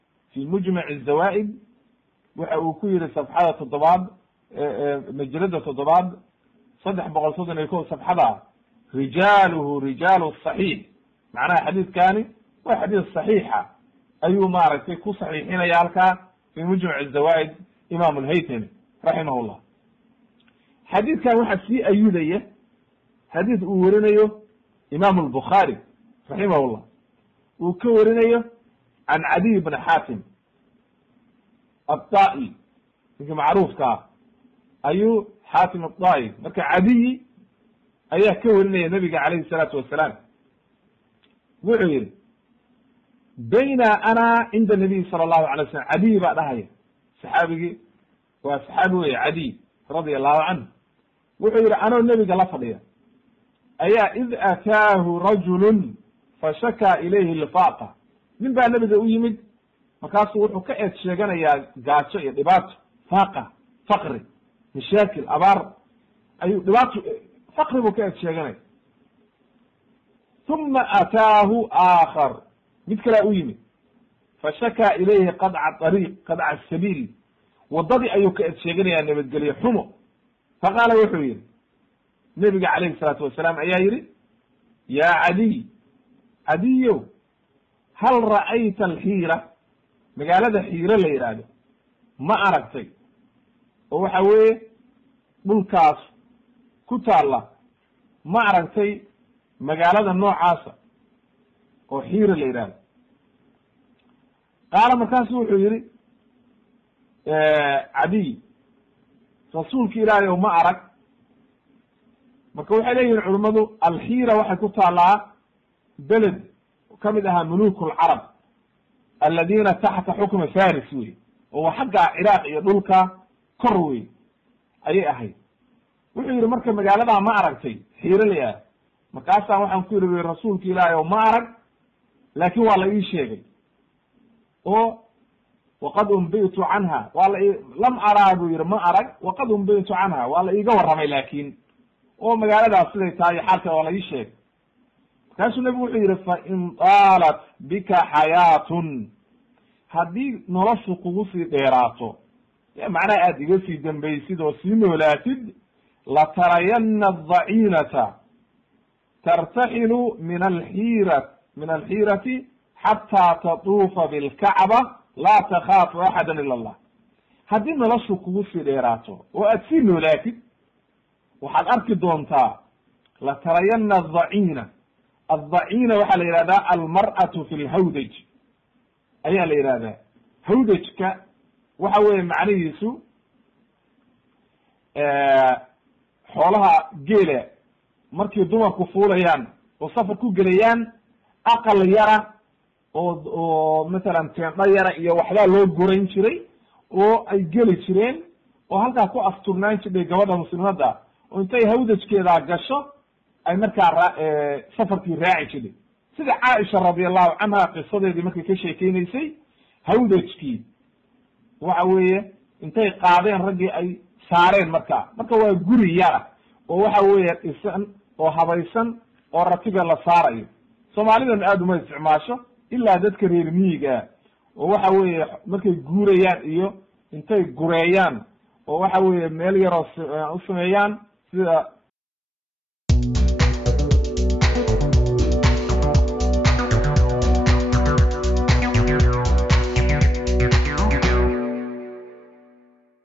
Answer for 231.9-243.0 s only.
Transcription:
232.89 233.16 B2 medium
232.89 240.99 B3 medium
232.89 240.99 F#4 medium
232.89 236.92 A4 medium
232.89 240.99 D5 medium
232.89 kick loud
232.89 closed hi-hat medium
233.03 closed hi-hat soft
233.14 233.32 B1 loud
233.14 233.26 B1 medium
233.14 snare medium
233.14 closed hi-hat medium
233.14 open hi-hat loud
233.28 closed hi-hat soft
233.40 233.51 B2 medium
233.40 kick loud
233.40 snare loud
233.40 clap loud
233.40 closed hi-hat medium
233.54 closed hi-hat soft
233.66 233.83 B1 medium
233.66 233.70 B2 loud
233.66 closed hi-hat medium
233.66 open hi-hat loud
233.78 233.89 D3 medium
233.78 closed hi-hat soft
233.91 233.96 C#3 medium
233.91 kick loud
233.91 closed hi-hat medium
234.04 closed hi-hat soft
234.17 234.34 B1 medium
234.17 closed hi-hat medium
234.17 open hi-hat loud
234.30 closed hi-hat soft
234.42 234.53 B2 medium
234.42 kick loud
234.42 snare loud
234.42 clap loud
234.42 closed hi-hat medium
234.55 234.62 B3 loud
234.55 snare medium
234.55 closed hi-hat soft
234.67 234.85 F#1 medium
234.67 234.75 A2 medium
234.67 closed hi-hat medium
234.67 open hi-hat loud
234.80 234.91 D3 medium
234.80 closed hi-hat soft
234.93 235.20 B2 medium
234.93 kick loud
234.93 closed hi-hat medium
235.06 closed hi-hat soft
235.18 235.29 B1 medium
235.18 235.35 B1 medium
235.18 snare medium
235.18 closed hi-hat medium
235.18 open hi-hat loud
235.32 closed hi-hat soft
235.43 235.54 B2 medium
235.43 kick loud
235.43 snare loud
235.43 clap loud
235.43 closed hi-hat medium
235.43 open hi-hat medium
235.57 closed hi-hat soft
235.69 235.86 B1 medium
235.69 235.73 B2 loud
235.69 closed hi-hat medium
235.69 open hi-hat loud
235.82 235.92 D3 medium
235.82 closed hi-hat soft
235.94 235.99 C#3 medium
235.94 kick loud
235.94 closed hi-hat medium
236.08 closed hi-hat soft
236.20 236.37 B1 medium
236.20 closed hi-hat medium
236.20 open hi-hat loud
236.33 closed hi-hat soft
236.45 236.56 B2 medium
236.45 kick loud
236.45 snare loud
236.45 clap loud
236.45 closed hi-hat medium
236.58 236.65 B3 loud
236.58 closed hi-hat soft
236.71 236.88 F#1 medium
236.71 236.78 A2 medium
236.71 closed hi-hat medium
236.71 open hi-hat loud
236.84 236.94 D3 medium
236.84 closed hi-hat soft
236.96 237.23 B2 medium
236.96 240.99 B4 medium
236.96 kick loud
236.96 closed hi-hat medium
237.09 closed hi-hat soft
237.22 237.33 B1 medium
237.22 237.39 B1 medium
237.22 snare medium
237.22 closed hi-hat medium
237.22 open hi-hat loud
237.35 closed hi-hat soft
237.47 237.58 B2 medium
237.47 kick loud
237.47 snare loud
237.47 clap loud
237.47 closed hi-hat medium
237.60 closed hi-hat soft
237.72 237.90 B1 medium
237.72 237.77 B2 loud
237.72 closed hi-hat medium
237.72 open hi-hat loud
237.86 237.96 D3 medium
237.86 closed hi-hat soft
237.98 238.02 C#3 medium
237.98 kick loud
237.98 closed hi-hat medium
238.11 closed hi-hat soft
238.23 238.41 B1 medium
238.23 closed hi-hat medium
238.23 open hi-hat loud
238.37 closed hi-hat soft
238.49 238.60 B2 medium
238.49 kick loud
238.49 snare loud
238.49 clap loud
238.49 closed hi-hat medium
238.62 238.69 B3 loud
238.62 snare medium
238.62 closed hi-hat soft
238.74 238.91 F#1 medium
238.74 238.81 A2 loud
238.74 closed hi-hat medium
238.74 open hi-hat loud
238.87 238.98 D3 medium
238.87 closed hi-hat soft
239.00 239.27 B2 medium
239.00 kick loud
239.00 closed hi-hat medium
239.13 closed hi-hat soft
239.25 239.36 B1 medium
239.25 239.42 B1 medium
239.25 snare soft
239.25 closed hi-hat medium
239.25 open hi-hat loud
239.38 closed hi-hat soft
239.50 239.61 B2 medium
239.50 kick loud
239.50 snare loud
239.50 clap loud
239.50 closed hi-hat medium
239.50 open hi-hat medium
239.64 closed hi-hat soft
239.76 239.93 B1 medium
239.76 239.80 B2 loud
239.76 closed hi-hat medium
239.76 open hi-hat loud
239.89 239.99 D3 medium
239.89 closed hi-hat soft
240.01 240.06 C#3 medium
240.01 kick loud
240.01 closed hi-hat medium
240.14 closed hi-hat soft
240.27 240.44 B1 medium
240.27 closed hi-hat medium
240.27 open hi-hat loud
240.40 240.47 B2 medium
240.40 closed hi-hat soft
240.52 240.57 B2 loud
240.52 kick loud
240.52 snare loud
240.52 clap loud
240.52 closed hi-hat medium
240.65 240.79 D3 medium
240.65 closed hi-hat soft
240.78 240.95 B1 medium
240.78 240.88 A3 medium
240.78 closed hi-hat medium
240.78 open hi-hat loud
240.91 240.98 C#3 medium
240.91 open hi-hat medium
241.03 241.27 B1 loud
241.03 241.27 B2 medium
241.03 241.27 B3 medium
241.03 241.27 F#4 medium
241.03 241.27 A4 medium
241.03 241.27 D5 medium
241.03 snare loud
241.03 clap medium

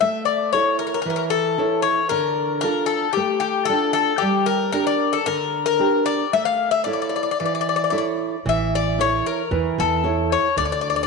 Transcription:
0.01 0.52 A3 medium
0.01 0.25 E5 medium
0.25 0.51 D5 medium
0.53 0.96 E4 soft
0.53 0.96 A4 soft
0.53 0.79 C#5 medium
0.53 0.96 C#5 medium
0.79 0.86 A#4 medium
0.87 0.93 A#4 medium
0.94 1.01 A#4 medium
1.02 1.57 E3 medium
1.02 1.09 A#4 medium
1.10 1.15 A#4 medium
1.16 1.24 A#4 medium
1.30 1.82 A4 medium
1.58 2.01 E4 medium
1.58 2.01 A4 soft
1.58 2.01 C#5 soft
1.82 2.08 C#5 medium
2.09 2.63 D3 medium
2.09 2.60 A#4 medium
2.61 3.06 D4 soft
2.61 3.06 F4 soft
2.61 3.07 A4 medium
2.61 2.86 A#4 medium
2.86 3.13 A4 medium
3.13 3.68 A3 medium
3.13 3.39 G4 medium
3.40 3.66 G4 medium
3.65 4.12 D4 medium
3.65 3.92 A4 medium
3.70 4.12 F4 soft
3.70 4.12 A4 medium
3.93 4.22 A4 medium
4.18 4.73 G3 medium
4.18 4.45 G4 medium
4.46 4.71 A#4 medium
4.72 5.16 D4 soft
4.72 5.17 G4 soft
4.72 4.86 A#4 medium
4.72 5.17 A#4 medium
4.87 5.15 D5 medium
5.13 5.26 A4 medium
5.26 5.79 D3 medium
5.26 5.64 A#4 loud
5.66 6.05 A#4 medium
5.79 6.23 D4 soft
5.79 6.23 G4 soft
5.79 6.23 A#4 medium
6.06 6.33 D5 loud
6.33 6.85 A3 medium
6.33 6.45 E5 medium
6.45 6.71 F5 medium
6.71 6.84 E5 medium
6.84 7.29 E4 soft
6.84 7.29 A4 soft
6.84 7.30 C#5 medium
6.84 6.92 D5 medium
6.93 7.01 D5 medium
7.02 7.08 D5 medium
7.09 7.15 D5 medium
7.16 7.22 D5 medium
7.23 7.30 D5 medium
7.31 7.39 D5 medium
7.40 7.91 E3 medium
7.40 7.44 D5 medium
7.46 7.53 D5 medium
7.55 7.60 D5 medium
7.61 7.68 D5 medium
7.69 7.75 D5 medium
7.76 7.83 D5 medium
7.84 7.89 D5 soft
7.90 8.35 E4 soft
7.90 8.35 A4 soft
7.90 8.35 C#5 soft
7.90 7.97 D5 medium
7.98 8.05 D5 medium
8.46 9.20 A1 medium
8.46 8.97 E3 medium
8.46 8.75 E5 medium
8.75 8.99 D5 medium
8.98 9.41 E4 soft
8.98 9.41 A4 soft
8.98 9.42 C#5 medium
8.98 9.24 C#5 medium
9.26 9.75 A#4 medium
9.51 9.70 E2 medium
9.51 10.03 E3 medium
9.78 10.34 E2 medium
9.78 10.34 A4 medium
10.04 10.47 E4 medium
10.04 10.47 A4 soft
10.04 10.47 C#5 medium
10.32 10.57 C#5 medium
10.56 11.06 D2 medium
10.56 11.06 D3 medium
10.56 10.64 D5 loud
10.65 10.71 D5 medium
10.72 10.80 D5 medium
10.81 10.88 D5 medium
10.90 10.95 D5 medium
10.96 11.02 D5 medium
11.03 11.06 D5 medium

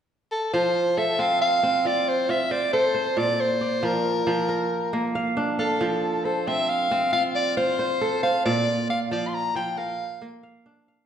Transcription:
0.32 0.52 A4 medium
0.53 2.87 F3 medium
0.53 0.99 C5 medium
0.97 2.29 A4 medium
0.97 1.21 E5 medium
1.19 1.63 C4 medium
1.19 1.41 F5 medium
1.42 1.88 F5 medium
1.63 3.43 C4 medium
1.85 2.29 F4 medium
1.85 2.10 D5 medium
2.08 2.32 C5 medium
2.29 3.80 F4 medium
2.29 2.53 E5 medium
2.51 2.94 C5 medium
2.51 2.72 D5 medium
2.73 3.23 A4 medium
2.73 3.19 C5 medium
2.94 4.13 C5 medium
3.17 5.51 A#2 medium
3.17 3.42 D5 medium
3.40 3.86 C5 medium
3.61 4.72 D5 soft
3.83 4.26 F3 medium
3.83 5.16 A#4 medium
4.27 5.79 F3 medium
4.49 5.76 A#4 medium
4.93 6.31 A#3 medium
5.15 5.58 F5 medium
5.37 7.05 D4 medium
5.59 6.26 A4 medium
5.59 6.59 F5 medium
5.81 8.15 F3 medium
6.25 7.57 A4 soft
6.25 6.49 C5 medium
6.47 6.91 C4 medium
6.47 6.71 E5 medium
6.69 7.12 F5 medium
6.91 8.71 C4 medium
7.13 7.57 F4 medium
7.13 7.23 F5 medium
7.36 7.56 D5 medium
7.57 9.08 F4 medium
7.57 8.19 C5 medium
7.79 8.23 C5 medium
8.01 8.52 A4 medium
8.23 9.42 C5 medium
8.23 8.44 F5 medium
8.46 10.80 A#2 medium
8.46 8.86 D5 medium
8.89 10.00 D5 soft
8.89 9.00 F5 medium
9.11 9.54 F3 medium
9.11 9.29 D5 medium
9.28 9.36 C6 medium
9.34 9.56 A#5 medium
9.55 11.06 F3 medium
9.55 9.79 G5 medium
9.78 11.05 A#4 medium
9.78 10.27 F5 medium
10.22 11.06 A#3 medium
10.43 10.88 F5 medium
10.66 11.06 D4 medium
10.88 11.06 F5 medium

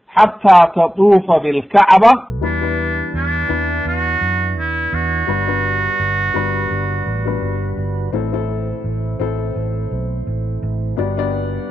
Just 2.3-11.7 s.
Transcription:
2.30 2.42 B1 loud
2.30 2.44 A3 medium
2.30 2.42 B3 medium
2.30 2.42 D4 medium
2.30 2.44 F#4 medium
2.30 2.43 A4 loud
2.30 2.43 B4 medium
2.41 3.01 E2 loud
2.41 3.45 E3 medium
2.41 5.25 E3 medium
2.41 2.57 G3 medium
2.41 2.57 B3 medium
2.41 5.25 B3 medium
2.41 2.57 D4 medium
2.41 8.09 D4 medium
2.41 3.10 D4 medium
2.41 2.57 E4 medium
2.41 5.25 E4 medium
2.41 2.58 B4 medium
2.61 3.29 G3 medium
2.61 3.29 B3 medium
2.61 3.29 D4 medium
2.61 3.30 E4 medium
2.61 3.30 B4 medium
3.14 3.43 E2 medium
3.14 3.82 D4 loud
3.48 3.79 E2 loud
3.48 4.57 E3 medium
3.48 4.58 B3 medium
3.48 4.58 D4 medium
3.48 4.58 E4 medium
3.48 4.58 B4 medium
3.85 4.14 E2 medium
3.85 4.53 F#4 loud
4.21 4.57 F#2 loud
4.57 4.86 E2 loud
4.57 4.95 E4 medium
4.93 5.22 E2 loud
4.93 7.78 F#4 loud
5.27 5.86 G1 loud
5.27 6.31 G2 medium
5.27 5.43 G3 medium
5.27 8.11 G3 medium
5.27 5.43 B3 medium
5.27 5.43 D4 medium
5.27 5.43 F#4 medium
5.27 8.11 F#4 medium
5.27 8.11 B4 medium
5.27 5.43 B4 medium
5.47 6.15 G3 medium
5.47 6.15 B3 medium
5.47 6.15 D4 medium
5.47 6.15 F#4 medium
5.47 6.15 B4 medium
5.99 6.28 G1 loud
6.34 6.64 G1 loud
6.34 7.02 G3 medium
6.34 7.03 B3 medium
6.34 7.03 D4 medium
6.34 7.03 F#4 medium
6.34 7.03 B4 loud
6.71 7.00 G1 loud
7.06 7.35 A1 medium
7.25 7.93 G3 medium
7.25 7.93 B3 medium
7.25 7.93 D4 medium
7.25 7.94 F#4 medium
7.25 7.94 B4 medium
7.42 7.71 G1 loud
7.77 8.07 G1 loud
8.13 8.71 A1 loud
8.13 9.16 A2 medium
8.13 10.96 A3 medium
8.13 8.28 C4 medium
8.13 10.96 C4 medium
8.13 10.96 E4 medium
8.13 8.29 E4 medium
8.13 8.29 A4 loud
8.32 9.00 C4 medium
8.32 9.01 E4 medium
8.32 9.01 A4 loud
8.84 9.13 A1 medium
9.20 9.49 A1 loud
9.20 10.29 C4 loud
9.20 10.29 E4 medium
9.20 10.29 A4 loud
9.56 9.85 A1 loud
9.91 10.21 B1 medium
10.27 10.56 A1 loud
10.63 10.92 A1 loud
10.97 11.57 G1 loud
10.97 11.70 G2 medium
10.97 11.70 G3 medium
10.97 11.13 B3 medium
10.97 11.13 D4 medium
10.97 11.70 D4 medium
10.97 11.13 F#4 medium
10.97 11.14 G4 medium
10.97 11.70 B4 medium
10.97 11.14 D5 medium
10.97 11.70 F#5 medium
11.17 11.70 B3 loud
11.17 11.70 D4 medium
11.17 11.70 F#4 medium
11.17 11.70 G4 medium
11.17 11.70 D5 loud

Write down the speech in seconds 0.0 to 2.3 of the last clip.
xataa tatuufa bilkacba